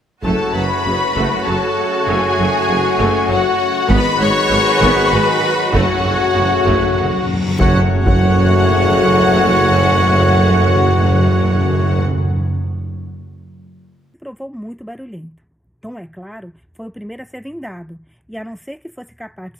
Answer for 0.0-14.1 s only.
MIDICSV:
0, 0, Header, 1, 15, 480
1, 0, Start_track
1, 0, Tempo, 612870
1, 186, Time_signature, 3, 2, 24, 8
1, 11074, End_track
2, 0, Start_track
2, 0, Title_t, "Violin section"
2, 0, Program_c, 0, 48
2, 187, Note_on_c, 0, 81, 58
2, 412, Note_off_c, 0, 81, 0
2, 435, Note_on_c, 0, 83, 64
2, 1140, Note_on_c, 0, 81, 56
2, 1155, Note_off_c, 0, 83, 0
2, 1625, Note_off_c, 0, 81, 0
2, 1630, Note_on_c, 0, 80, 67
2, 2564, Note_off_c, 0, 80, 0
2, 2591, Note_on_c, 0, 78, 76
2, 3053, Note_off_c, 0, 78, 0
2, 3059, Note_on_c, 0, 83, 91
2, 3298, Note_off_c, 0, 83, 0
2, 3303, Note_on_c, 0, 85, 95
2, 4012, Note_on_c, 0, 83, 80
2, 4019, Note_off_c, 0, 85, 0
2, 4495, Note_off_c, 0, 83, 0
2, 4502, Note_on_c, 0, 78, 77
2, 5686, Note_off_c, 0, 78, 0
2, 5946, Note_on_c, 0, 78, 70
2, 6089, Note_off_c, 0, 78, 0
2, 6307, Note_on_c, 0, 78, 76
2, 9422, Note_off_c, 0, 78, 0
2, 11074, End_track
3, 0, Start_track
3, 0, Title_t, "Trumpet"
3, 0, Program_c, 1, 56
3, 184, Note_on_c, 1, 73, 47
3, 3026, Note_off_c, 1, 73, 0
3, 3051, Note_on_c, 1, 71, 70
3, 4462, Note_off_c, 1, 71, 0
3, 4501, Note_on_c, 1, 73, 66
3, 5678, Note_off_c, 1, 73, 0
3, 5952, Note_on_c, 1, 73, 55
3, 6092, Note_off_c, 1, 73, 0
3, 6313, Note_on_c, 1, 73, 67
3, 9424, Note_off_c, 1, 73, 0
3, 11074, End_track
4, 0, Start_track
4, 0, Title_t, "Violin section"
4, 0, Program_c, 2, 48
4, 202, Note_on_c, 2, 69, 52
4, 420, Note_off_c, 2, 69, 0
4, 431, Note_on_c, 2, 71, 60
4, 1139, Note_off_c, 2, 71, 0
4, 1144, Note_on_c, 2, 69, 56
4, 1623, Note_on_c, 2, 68, 68
4, 1628, Note_off_c, 2, 69, 0
4, 2580, Note_off_c, 2, 68, 0
4, 2588, Note_on_c, 2, 66, 66
4, 3050, Note_on_c, 2, 71, 83
4, 3051, Note_off_c, 2, 66, 0
4, 3279, Note_on_c, 2, 73, 92
4, 3288, Note_off_c, 2, 71, 0
4, 3992, Note_off_c, 2, 73, 0
4, 4000, Note_on_c, 2, 71, 86
4, 4489, Note_off_c, 2, 71, 0
4, 4491, Note_on_c, 2, 66, 70
4, 5680, Note_off_c, 2, 66, 0
4, 5935, Note_on_c, 2, 78, 63
4, 6083, Note_off_c, 2, 78, 0
4, 6304, Note_on_c, 2, 78, 75
4, 9420, Note_off_c, 2, 78, 0
4, 11074, End_track
5, 0, Start_track
5, 0, Title_t, "Woodwind section"
5, 0, Program_c, 3, 71
5, 190, Note_on_c, 3, 61, 50
5, 193, Note_on_c, 3, 73, 50
5, 194, Note_on_c, 3, 57, 51
5, 195, Note_on_c, 3, 78, 46
5, 3029, Note_off_c, 3, 61, 0
5, 3030, Note_off_c, 3, 73, 0
5, 3031, Note_off_c, 3, 57, 0
5, 3044, Note_on_c, 3, 63, 72
5, 3045, Note_on_c, 3, 56, 74
5, 3046, Note_on_c, 3, 71, 73
5, 4469, Note_off_c, 3, 78, 0
5, 4490, Note_off_c, 3, 56, 0
5, 4490, Note_off_c, 3, 63, 0
5, 4490, Note_off_c, 3, 71, 0
5, 4502, Note_on_c, 3, 78, 59
5, 4508, Note_on_c, 3, 73, 58
5, 4510, Note_on_c, 3, 57, 63
5, 4510, Note_on_c, 3, 61, 60
5, 5678, Note_off_c, 3, 78, 0
5, 5713, Note_off_c, 3, 73, 0
5, 5714, Note_off_c, 3, 57, 0
5, 5714, Note_off_c, 3, 61, 0
5, 5946, Note_on_c, 3, 61, 67
5, 5946, Note_on_c, 3, 73, 76
5, 5946, Note_on_c, 3, 78, 70
5, 5952, Note_on_c, 3, 57, 73
5, 9353, Note_off_c, 3, 73, 0
5, 9354, Note_off_c, 3, 61, 0
5, 9354, Note_off_c, 3, 78, 0
5, 9360, Note_off_c, 3, 57, 0
5, 11074, End_track
6, 0, Start_track
6, 0, Title_t, "French horn section"
6, 0, Program_c, 4, 60
6, 194, Note_on_c, 4, 57, 55
6, 200, Note_on_c, 4, 66, 52
6, 3031, Note_off_c, 4, 57, 0
6, 3034, Note_off_c, 4, 66, 0
6, 3052, Note_on_c, 4, 56, 75
6, 3056, Note_on_c, 4, 68, 77
6, 4462, Note_off_c, 4, 56, 0
6, 4464, Note_off_c, 4, 68, 0
6, 4497, Note_on_c, 4, 66, 65
6, 4498, Note_on_c, 4, 57, 74
6, 5676, Note_off_c, 4, 66, 0
6, 5677, Note_off_c, 4, 57, 0
6, 5941, Note_on_c, 4, 57, 74
6, 5944, Note_on_c, 4, 66, 69
6, 9349, Note_off_c, 4, 57, 0
6, 9351, Note_off_c, 4, 66, 0
6, 11074, End_track
7, 0, Start_track
7, 0, Title_t, "Viola section"
7, 0, Program_c, 5, 48
7, 183, Note_on_c, 5, 57, 49
7, 185, Note_on_c, 5, 66, 52
7, 410, Note_off_c, 5, 57, 0
7, 424, Note_on_c, 5, 54, 36
7, 487, Note_off_c, 5, 54, 0
7, 674, Note_on_c, 5, 49, 39
7, 736, Note_off_c, 5, 49, 0
7, 906, Note_on_c, 5, 57, 55
7, 1132, Note_off_c, 5, 57, 0
7, 1148, Note_on_c, 5, 54, 42
7, 1211, Note_off_c, 5, 54, 0
7, 1629, Note_on_c, 5, 57, 59
7, 1852, Note_off_c, 5, 57, 0
7, 1864, Note_on_c, 5, 54, 36
7, 1927, Note_off_c, 5, 54, 0
7, 2099, Note_on_c, 5, 49, 48
7, 2162, Note_off_c, 5, 49, 0
7, 2337, Note_on_c, 5, 57, 65
7, 2562, Note_off_c, 5, 57, 0
7, 2571, Note_on_c, 5, 54, 46
7, 2634, Note_off_c, 5, 54, 0
7, 3027, Note_off_c, 5, 66, 0
7, 3049, Note_on_c, 5, 59, 74
7, 3049, Note_on_c, 5, 66, 73
7, 3275, Note_off_c, 5, 59, 0
7, 3292, Note_on_c, 5, 56, 56
7, 3355, Note_off_c, 5, 56, 0
7, 3523, Note_on_c, 5, 54, 58
7, 3586, Note_off_c, 5, 54, 0
7, 3771, Note_on_c, 5, 59, 80
7, 3996, Note_off_c, 5, 59, 0
7, 4009, Note_on_c, 5, 56, 60
7, 4072, Note_off_c, 5, 56, 0
7, 4487, Note_on_c, 5, 57, 58
7, 4717, Note_off_c, 5, 57, 0
7, 4734, Note_on_c, 5, 54, 36
7, 4797, Note_off_c, 5, 54, 0
7, 4971, Note_on_c, 5, 49, 49
7, 5034, Note_off_c, 5, 49, 0
7, 5207, Note_on_c, 5, 57, 56
7, 5439, Note_off_c, 5, 57, 0
7, 5453, Note_on_c, 5, 54, 41
7, 5516, Note_off_c, 5, 54, 0
7, 5755, Note_off_c, 5, 66, 0
7, 5947, Note_on_c, 5, 57, 64
7, 5948, Note_on_c, 5, 66, 64
7, 6090, Note_off_c, 5, 57, 0
7, 6090, Note_off_c, 5, 66, 0
7, 6306, Note_on_c, 5, 57, 60
7, 6307, Note_on_c, 5, 66, 64
7, 9421, Note_off_c, 5, 57, 0
7, 9422, Note_off_c, 5, 66, 0
7, 11074, End_track
8, 0, Start_track
8, 0, Title_t, "Trombone section"
8, 0, Program_c, 6, 61
8, 199, Note_on_c, 6, 54, 50
8, 201, Note_on_c, 6, 49, 46
8, 3034, Note_off_c, 6, 54, 0
8, 3035, Note_off_c, 6, 49, 0
8, 3053, Note_on_c, 6, 51, 66
8, 3054, Note_on_c, 6, 54, 64
8, 4463, Note_off_c, 6, 51, 0
8, 4479, Note_on_c, 6, 49, 58
8, 5667, Note_off_c, 6, 49, 0
8, 5674, Note_off_c, 6, 54, 0
8, 5957, Note_on_c, 6, 49, 63
8, 5958, Note_on_c, 6, 54, 64
8, 9365, Note_off_c, 6, 49, 0
8, 9365, Note_off_c, 6, 54, 0
8, 11074, End_track
9, 0, Start_track
9, 0, Title_t, "Cello section"
9, 0, Program_c, 7, 48
9, 184, Note_on_c, 7, 42, 51
9, 246, Note_off_c, 7, 42, 0
9, 423, Note_on_c, 7, 42, 34
9, 485, Note_off_c, 7, 42, 0
9, 670, Note_on_c, 7, 42, 33
9, 733, Note_off_c, 7, 42, 0
9, 906, Note_on_c, 7, 42, 57
9, 969, Note_off_c, 7, 42, 0
9, 1149, Note_on_c, 7, 42, 46
9, 1212, Note_off_c, 7, 42, 0
9, 1626, Note_on_c, 7, 42, 55
9, 1688, Note_off_c, 7, 42, 0
9, 1864, Note_on_c, 7, 42, 42
9, 1927, Note_off_c, 7, 42, 0
9, 2106, Note_on_c, 7, 42, 34
9, 2169, Note_off_c, 7, 42, 0
9, 2350, Note_on_c, 7, 42, 62
9, 2412, Note_off_c, 7, 42, 0
9, 2577, Note_on_c, 7, 42, 53
9, 2640, Note_off_c, 7, 42, 0
9, 3048, Note_on_c, 7, 44, 71
9, 3111, Note_off_c, 7, 44, 0
9, 3294, Note_on_c, 7, 44, 49
9, 3357, Note_off_c, 7, 44, 0
9, 3534, Note_on_c, 7, 44, 50
9, 3597, Note_off_c, 7, 44, 0
9, 3775, Note_on_c, 7, 44, 75
9, 3838, Note_off_c, 7, 44, 0
9, 4015, Note_on_c, 7, 44, 60
9, 4078, Note_off_c, 7, 44, 0
9, 4490, Note_on_c, 7, 42, 62
9, 4553, Note_off_c, 7, 42, 0
9, 4739, Note_on_c, 7, 42, 45
9, 4801, Note_off_c, 7, 42, 0
9, 4979, Note_on_c, 7, 42, 41
9, 5042, Note_off_c, 7, 42, 0
9, 5216, Note_on_c, 7, 42, 59
9, 5279, Note_off_c, 7, 42, 0
9, 5467, Note_on_c, 7, 42, 47
9, 5529, Note_off_c, 7, 42, 0
9, 5950, Note_on_c, 7, 42, 65
9, 6091, Note_off_c, 7, 42, 0
9, 6308, Note_on_c, 7, 42, 73
9, 9422, Note_off_c, 7, 42, 0
9, 11074, End_track
10, 0, Start_track
10, 0, Title_t, "Timpani"
10, 0, Program_c, 8, 47
10, 4617, Note_on_c, 8, 42, 32
10, 4672, Note_off_c, 8, 42, 0
10, 4682, Note_on_c, 8, 42, 33
10, 4726, Note_off_c, 8, 42, 0
10, 4735, Note_on_c, 8, 42, 37
10, 4790, Note_off_c, 8, 42, 0
10, 4799, Note_on_c, 8, 42, 37
10, 4852, Note_off_c, 8, 42, 0
10, 4860, Note_on_c, 8, 42, 39
10, 4911, Note_off_c, 8, 42, 0
10, 4920, Note_on_c, 8, 42, 38
10, 4969, Note_off_c, 8, 42, 0
10, 4979, Note_on_c, 8, 42, 37
10, 5027, Note_off_c, 8, 42, 0
10, 5037, Note_on_c, 8, 42, 43
10, 5087, Note_off_c, 8, 42, 0
10, 5096, Note_on_c, 8, 42, 43
10, 5149, Note_off_c, 8, 42, 0
10, 5161, Note_on_c, 8, 42, 47
10, 5205, Note_off_c, 8, 42, 0
10, 5214, Note_on_c, 8, 42, 57
10, 5259, Note_off_c, 8, 42, 0
10, 5269, Note_on_c, 8, 42, 54
10, 5317, Note_off_c, 8, 42, 0
10, 5326, Note_on_c, 8, 42, 56
10, 5376, Note_off_c, 8, 42, 0
10, 5386, Note_on_c, 8, 42, 56
10, 5428, Note_off_c, 8, 42, 0
10, 5438, Note_on_c, 8, 42, 61
10, 5493, Note_off_c, 8, 42, 0
10, 5502, Note_on_c, 8, 42, 65
10, 5558, Note_off_c, 8, 42, 0
10, 5566, Note_on_c, 8, 42, 67
10, 5620, Note_off_c, 8, 42, 0
10, 5629, Note_on_c, 8, 42, 69
10, 5677, Note_off_c, 8, 42, 0
10, 5686, Note_on_c, 8, 42, 72
10, 5737, Note_off_c, 8, 42, 0
10, 5746, Note_on_c, 8, 42, 79
10, 5791, Note_off_c, 8, 42, 0
10, 5800, Note_on_c, 8, 42, 85
10, 5847, Note_off_c, 8, 42, 0
10, 5856, Note_on_c, 8, 42, 85
10, 5914, Note_off_c, 8, 42, 0
10, 5951, Note_on_c, 8, 42, 77
10, 6007, Note_off_c, 8, 42, 0
10, 6007, Note_on_c, 8, 42, 75
10, 6064, Note_off_c, 8, 42, 0
10, 6065, Note_on_c, 8, 42, 72
10, 6122, Note_off_c, 8, 42, 0
10, 6305, Note_on_c, 8, 42, 62
10, 6354, Note_off_c, 8, 42, 0
10, 6355, Note_on_c, 8, 42, 54
10, 6404, Note_off_c, 8, 42, 0
10, 6404, Note_on_c, 8, 42, 64
10, 6454, Note_off_c, 8, 42, 0
10, 6458, Note_on_c, 8, 42, 60
10, 6507, Note_off_c, 8, 42, 0
10, 6507, Note_on_c, 8, 42, 64
10, 6556, Note_off_c, 8, 42, 0
10, 6560, Note_on_c, 8, 42, 57
10, 6607, Note_off_c, 8, 42, 0
10, 6607, Note_on_c, 8, 42, 65
10, 6657, Note_off_c, 8, 42, 0
10, 6658, Note_on_c, 8, 42, 55
10, 6707, Note_off_c, 8, 42, 0
10, 6707, Note_on_c, 8, 42, 56
10, 6757, Note_off_c, 8, 42, 0
10, 6761, Note_on_c, 8, 42, 53
10, 6807, Note_off_c, 8, 42, 0
10, 6807, Note_on_c, 8, 42, 61
10, 6856, Note_off_c, 8, 42, 0
10, 6859, Note_on_c, 8, 42, 55
10, 6909, Note_off_c, 8, 42, 0
10, 6911, Note_on_c, 8, 42, 61
10, 6960, Note_off_c, 8, 42, 0
10, 6960, Note_on_c, 8, 42, 59
10, 7009, Note_off_c, 8, 42, 0
10, 7009, Note_on_c, 8, 42, 58
10, 7058, Note_off_c, 8, 42, 0
10, 7058, Note_on_c, 8, 42, 57
10, 7108, Note_off_c, 8, 42, 0
10, 7108, Note_on_c, 8, 42, 67
10, 7158, Note_off_c, 8, 42, 0
10, 7158, Note_on_c, 8, 42, 55
10, 7208, Note_off_c, 8, 42, 0
10, 7212, Note_on_c, 8, 42, 62
10, 7262, Note_off_c, 8, 42, 0
10, 7264, Note_on_c, 8, 42, 54
10, 7314, Note_off_c, 8, 42, 0
10, 7314, Note_on_c, 8, 42, 64
10, 7360, Note_off_c, 8, 42, 0
10, 7360, Note_on_c, 8, 42, 57
10, 7409, Note_off_c, 8, 42, 0
10, 7410, Note_on_c, 8, 42, 66
10, 7460, Note_off_c, 8, 42, 0
10, 7461, Note_on_c, 8, 42, 56
10, 7507, Note_off_c, 8, 42, 0
10, 7507, Note_on_c, 8, 42, 58
10, 7556, Note_off_c, 8, 42, 0
10, 7556, Note_on_c, 8, 42, 53
10, 7604, Note_off_c, 8, 42, 0
10, 7604, Note_on_c, 8, 42, 66
10, 7651, Note_off_c, 8, 42, 0
10, 7651, Note_on_c, 8, 42, 55
10, 7700, Note_off_c, 8, 42, 0
10, 7703, Note_on_c, 8, 42, 60
10, 7753, Note_off_c, 8, 42, 0
10, 7754, Note_on_c, 8, 42, 59
10, 7803, Note_off_c, 8, 42, 0
10, 7807, Note_on_c, 8, 42, 67
10, 7854, Note_off_c, 8, 42, 0
10, 7854, Note_on_c, 8, 42, 57
10, 7903, Note_off_c, 8, 42, 0
10, 7905, Note_on_c, 8, 42, 60
10, 7953, Note_off_c, 8, 42, 0
10, 7953, Note_on_c, 8, 42, 56
10, 8003, Note_off_c, 8, 42, 0
10, 8005, Note_on_c, 8, 42, 57
10, 8055, Note_off_c, 8, 42, 0
10, 8058, Note_on_c, 8, 42, 54
10, 8107, Note_off_c, 8, 42, 0
10, 8110, Note_on_c, 8, 42, 62
10, 8155, Note_off_c, 8, 42, 0
10, 8155, Note_on_c, 8, 42, 59
10, 8203, Note_off_c, 8, 42, 0
10, 8203, Note_on_c, 8, 42, 64
10, 8253, Note_off_c, 8, 42, 0
10, 8256, Note_on_c, 8, 42, 60
10, 8303, Note_off_c, 8, 42, 0
10, 8303, Note_on_c, 8, 42, 60
10, 8353, Note_off_c, 8, 42, 0
10, 8359, Note_on_c, 8, 42, 55
10, 8408, Note_off_c, 8, 42, 0
10, 8408, Note_on_c, 8, 42, 63
10, 8453, Note_off_c, 8, 42, 0
10, 8453, Note_on_c, 8, 42, 56
10, 8503, Note_off_c, 8, 42, 0
10, 8504, Note_on_c, 8, 42, 65
10, 8551, Note_off_c, 8, 42, 0
10, 8551, Note_on_c, 8, 42, 58
10, 8600, Note_off_c, 8, 42, 0
10, 8603, Note_on_c, 8, 42, 66
10, 8652, Note_off_c, 8, 42, 0
10, 8653, Note_on_c, 8, 42, 54
10, 8703, Note_off_c, 8, 42, 0
10, 8704, Note_on_c, 8, 42, 66
10, 8752, Note_off_c, 8, 42, 0
10, 8752, Note_on_c, 8, 42, 58
10, 8801, Note_off_c, 8, 42, 0
10, 8802, Note_on_c, 8, 42, 58
10, 8851, Note_off_c, 8, 42, 0
10, 8898, Note_on_c, 8, 42, 60
10, 8946, Note_off_c, 8, 42, 0
10, 8946, Note_on_c, 8, 42, 60
10, 8992, Note_off_c, 8, 42, 0
10, 8992, Note_on_c, 8, 42, 63
10, 9042, Note_off_c, 8, 42, 0
10, 9042, Note_on_c, 8, 42, 61
10, 9092, Note_off_c, 8, 42, 0
10, 9093, Note_on_c, 8, 42, 65
10, 9140, Note_off_c, 8, 42, 0
10, 9140, Note_on_c, 8, 42, 60
10, 9187, Note_off_c, 8, 42, 0
10, 9187, Note_on_c, 8, 42, 57
10, 9237, Note_off_c, 8, 42, 0
10, 9238, Note_on_c, 8, 42, 57
10, 9287, Note_off_c, 8, 42, 0
10, 9287, Note_on_c, 8, 42, 68
10, 9334, Note_off_c, 8, 42, 0
10, 9334, Note_on_c, 8, 42, 59
10, 9383, Note_off_c, 8, 42, 0
10, 9383, Note_on_c, 8, 42, 61
10, 9433, Note_off_c, 8, 42, 0
10, 9437, Note_on_c, 8, 42, 57
10, 9487, Note_off_c, 8, 42, 0
10, 9488, Note_on_c, 8, 42, 61
10, 9537, Note_off_c, 8, 42, 0
10, 9537, Note_on_c, 8, 42, 65
10, 9587, Note_off_c, 8, 42, 0
10, 9588, Note_on_c, 8, 42, 58
10, 9638, Note_off_c, 8, 42, 0
10, 9639, Note_on_c, 8, 42, 63
10, 9689, Note_off_c, 8, 42, 0
10, 9690, Note_on_c, 8, 42, 60
10, 9739, Note_off_c, 8, 42, 0
10, 11074, End_track
11, 0, Start_track
11, 0, Title_t, "Double bass section"
11, 0, Program_c, 10, 48
11, 191, Note_on_c, 10, 30, 53
11, 254, Note_off_c, 10, 30, 0
11, 434, Note_on_c, 10, 30, 36
11, 496, Note_off_c, 10, 30, 0
11, 676, Note_on_c, 10, 30, 37
11, 739, Note_off_c, 10, 30, 0
11, 914, Note_on_c, 10, 30, 52
11, 976, Note_off_c, 10, 30, 0
11, 1154, Note_on_c, 10, 30, 34
11, 1217, Note_off_c, 10, 30, 0
11, 1634, Note_on_c, 10, 30, 56
11, 1696, Note_off_c, 10, 30, 0
11, 1879, Note_on_c, 10, 30, 44
11, 1941, Note_off_c, 10, 30, 0
11, 2110, Note_on_c, 10, 30, 43
11, 2173, Note_off_c, 10, 30, 0
11, 2347, Note_on_c, 10, 30, 65
11, 2410, Note_off_c, 10, 30, 0
11, 2577, Note_on_c, 10, 30, 47
11, 2640, Note_off_c, 10, 30, 0
11, 3053, Note_on_c, 10, 32, 75
11, 3115, Note_off_c, 10, 32, 0
11, 3286, Note_on_c, 10, 32, 52
11, 3348, Note_off_c, 10, 32, 0
11, 3532, Note_on_c, 10, 32, 57
11, 3595, Note_off_c, 10, 32, 0
11, 3771, Note_on_c, 10, 32, 75
11, 3833, Note_off_c, 10, 32, 0
11, 4010, Note_on_c, 10, 32, 55
11, 4072, Note_off_c, 10, 32, 0
11, 4492, Note_on_c, 10, 30, 69
11, 4555, Note_off_c, 10, 30, 0
11, 4750, Note_on_c, 10, 30, 43
11, 4812, Note_off_c, 10, 30, 0
11, 4991, Note_on_c, 10, 30, 44
11, 5054, Note_off_c, 10, 30, 0
11, 5226, Note_on_c, 10, 30, 56
11, 5288, Note_off_c, 10, 30, 0
11, 5461, Note_on_c, 10, 30, 40
11, 5524, Note_off_c, 10, 30, 0
11, 5951, Note_on_c, 10, 30, 62
11, 6092, Note_off_c, 10, 30, 0
11, 6304, Note_on_c, 10, 30, 55
11, 9420, Note_off_c, 10, 30, 0
11, 11074, End_track
12, 0, Start_track
12, 0, Title_t, "Tuba"
12, 0, Program_c, 11, 58
12, 188, Note_on_c, 11, 30, 49
12, 284, Note_off_c, 11, 30, 0
12, 431, Note_on_c, 11, 30, 38
12, 527, Note_off_c, 11, 30, 0
12, 671, Note_on_c, 11, 30, 36
12, 768, Note_off_c, 11, 30, 0
12, 913, Note_on_c, 11, 30, 50
12, 1009, Note_off_c, 11, 30, 0
12, 1158, Note_on_c, 11, 30, 36
12, 1253, Note_off_c, 11, 30, 0
12, 1631, Note_on_c, 11, 30, 53
12, 1727, Note_off_c, 11, 30, 0
12, 1866, Note_on_c, 11, 30, 46
12, 1962, Note_off_c, 11, 30, 0
12, 2106, Note_on_c, 11, 30, 43
12, 2202, Note_off_c, 11, 30, 0
12, 2338, Note_on_c, 11, 30, 64
12, 2434, Note_off_c, 11, 30, 0
12, 2578, Note_on_c, 11, 30, 47
12, 2674, Note_off_c, 11, 30, 0
12, 3048, Note_on_c, 11, 32, 71
12, 3145, Note_off_c, 11, 32, 0
12, 3287, Note_on_c, 11, 32, 59
12, 3385, Note_off_c, 11, 32, 0
12, 3526, Note_on_c, 11, 32, 49
12, 3624, Note_off_c, 11, 32, 0
12, 3770, Note_on_c, 11, 32, 84
12, 3867, Note_off_c, 11, 32, 0
12, 4012, Note_on_c, 11, 32, 51
12, 4109, Note_off_c, 11, 32, 0
12, 4490, Note_on_c, 11, 30, 66
12, 4588, Note_off_c, 11, 30, 0
12, 4733, Note_on_c, 11, 30, 49
12, 4831, Note_off_c, 11, 30, 0
12, 4975, Note_on_c, 11, 30, 45
12, 5073, Note_off_c, 11, 30, 0
12, 5218, Note_on_c, 11, 30, 64
12, 5316, Note_off_c, 11, 30, 0
12, 5462, Note_on_c, 11, 30, 45
12, 5560, Note_off_c, 11, 30, 0
12, 5949, Note_on_c, 11, 30, 64
12, 6090, Note_off_c, 11, 30, 0
12, 6296, Note_on_c, 11, 30, 66
12, 9416, Note_off_c, 11, 30, 0
12, 11074, End_track
13, 0, Start_track
13, 0, Title_t, "Impact"
13, 0, Program_c, 12, 103
13, 5950, Note_on_c, 12, 60, 67
13, 7389, Note_off_c, 12, 60, 0
13, 11074, End_track
14, 0, Start_track
14, 0, Title_t, "Reverse cymbal"
14, 0, Program_c, 13, 119
14, 4497, Note_on_c, 13, 60, 51
14, 5949, Note_off_c, 13, 60, 0
14, 11074, End_track
15, 0, Start_track
15, 0, Title_t, "Taiko and cinematic ensemble drums"
15, 184, Note_on_c, 9, 41, 50
15, 262, Note_off_c, 9, 41, 0
15, 908, Note_on_c, 9, 41, 34
15, 986, Note_off_c, 9, 41, 0
15, 3052, Note_on_c, 9, 41, 88
15, 3131, Note_off_c, 9, 41, 0
15, 3770, Note_on_c, 9, 41, 75
15, 3848, Note_off_c, 9, 41, 0
15, 4491, Note_on_c, 9, 41, 85
15, 4569, Note_off_c, 9, 41, 0
15, 5224, Note_on_c, 9, 41, 76
15, 5303, Note_off_c, 9, 41, 0
15, 5952, Note_on_c, 9, 41, 87
15, 6030, Note_off_c, 9, 41, 0
15, 6316, Note_on_c, 9, 41, 89
15, 6394, Note_off_c, 9, 41, 0
15, 11074, End_track
0, 0, End_of_file